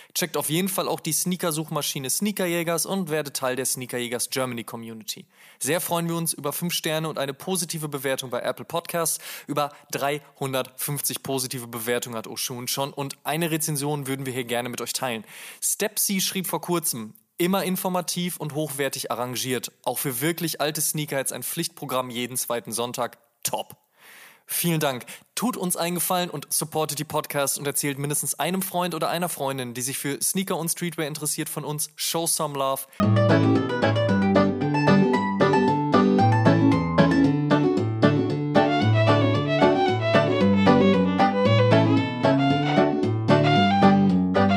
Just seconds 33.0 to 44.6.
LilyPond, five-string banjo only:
\new Staff \with { instrumentName = "Five-string banjo" } { \time 4/4 \key d \major \tempo 4 = 228 r4 <a cis' e'>8 r4. <a cis' e'>8 r8 | r4 <g b d'>8 r4. <g b d'>8 r8 | r4 <g b d'>8 r4. <g b d'>8 r8 | r4 <a cis' e'>8 r4. <a cis' e'>8 r8 |
r4 <a d'>8 r4. <a d'>8 r8 | r4 <a d'>8 r4. <a d'>8 r8 | r4 <a d'>8 r4. <a d'>8 r8 | r4 <g b d'>8 r4. <g b d'>8 r8 |
r4 <a cis' e'>8 r4. <a cis' e'>8 r8 | r4 <a d'>8 r4. <a d'>8 r8 | r4 <g b d'>8 r4. <g b d'>8 r8 | }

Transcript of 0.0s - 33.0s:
Checkt auf jeden Fall auch die Sneaker-Suchmaschine Sneakerjägers und werdet Teil der Sneakerjägers Germany Community. Sehr freuen wir uns über 5 Sterne und eine positive Bewertung bei Apple Podcasts. Über 350 positive Bewertungen hat Oshun schon und eine Rezension würden wir hier gerne mit euch teilen. Stepsy schrieb vor kurzem, Immer informativ und hochwertig arrangiert. Auch für wirklich alte Sneaker jetzt ein Pflichtprogramm jeden zweiten Sonntag. Top. Vielen Dank. Tut uns einen Gefallen und supportet die Podcasts und erzählt mindestens einem Freund oder einer Freundin, die sich für Sneaker und Streetwear interessiert von uns. Show some love.